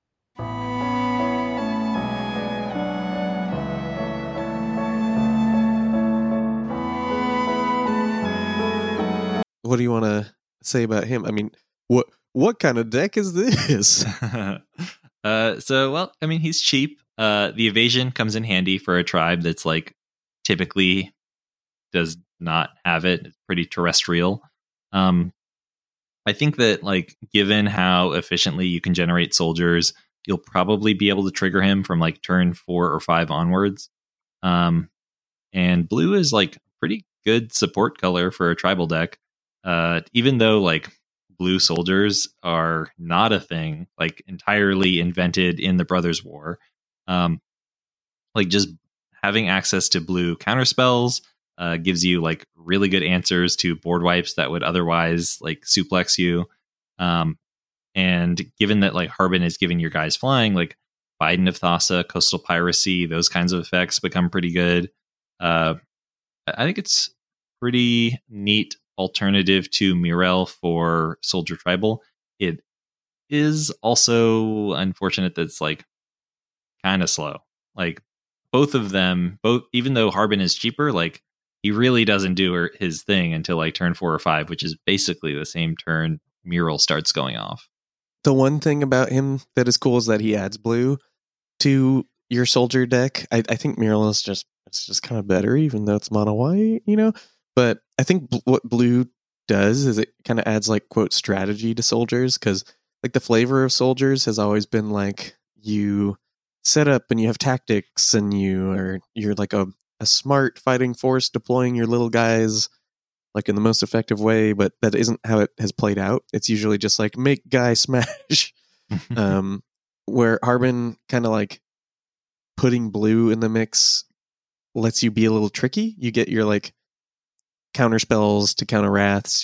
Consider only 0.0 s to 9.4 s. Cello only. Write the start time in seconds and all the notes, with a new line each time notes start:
0.40 B3
1.59 A3
1.97 G#3
2.74 F#3
3.51 E3
4.36 A3
6.69 B3
7.85 A3
8.25 G#3
9.00 F#3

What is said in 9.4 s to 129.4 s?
what do you want to say about him? I mean, what what kind of deck is this? uh, so, well, I mean, he's cheap. Uh, the evasion comes in handy for a tribe that's like typically does not have it. It's pretty terrestrial. Um, I think that like given how efficiently you can generate soldiers, you'll probably be able to trigger him from like turn four or five onwards. Um, and blue is like pretty good support color for a tribal deck. Uh, even though like blue soldiers are not a thing, like entirely invented in the Brothers War. Um, like just having access to blue counterspells uh, gives you like really good answers to board wipes that would otherwise like suplex you. Um, and given that like Harbin is giving your guys flying, like Bident of Thassa, coastal piracy, those kinds of effects become pretty good. Uh, I think it's pretty neat alternative to Mirel for Soldier Tribal. It is also unfortunate that it's like kind of slow. Like both of them, both even though Harbin is cheaper, like he really doesn't do er, his thing until like turn four or five, which is basically the same turn Mirel starts going off. The one thing about him that is cool is that he adds blue to your soldier deck. I, I think Mirel is just it's just kind of better, even though it's mono white, you know. But I think bl- what blue does is it kind of adds like quote strategy to soldiers because like the flavor of soldiers has always been like you set up and you have tactics and you are you're like a, a smart fighting force deploying your little guys like in the most effective way but that isn't how it has played out. It's usually just like make guy smash. Um where harbin kind of like putting blue in the mix lets you be a little tricky. You get your like counter spells to counter wraths.